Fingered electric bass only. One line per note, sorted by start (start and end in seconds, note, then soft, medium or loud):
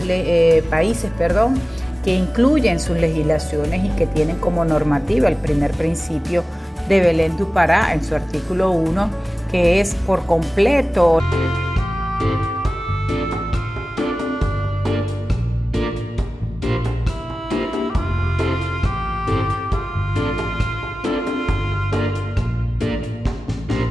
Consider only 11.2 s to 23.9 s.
11.20 11.72 F1 loud
11.77 12.17 A1 loud
12.21 12.42 G1 medium
12.88 13.08 G1 medium
13.10 13.51 A1 medium
14.42 15.26 G1 medium
15.30 15.71 A#1 loud
15.75 15.95 A1 medium
16.42 16.61 A1 loud
16.64 17.04 A#1 medium
17.95 18.80 F1 medium
18.84 19.25 A1 medium
19.28 19.49 G1 medium
19.95 20.15 G1 medium
20.17 20.57 A1 medium
21.49 22.33 G1 loud
22.37 22.78 A#1 medium
22.82 23.03 A1 medium
23.49 23.68 A1 medium
23.71 23.91 A#1 medium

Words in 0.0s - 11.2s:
eh, países, perdón, que incluyen sus legislaciones y que tienen como normativa el primer principio de Belén du Pará en su artículo 1, que es por completo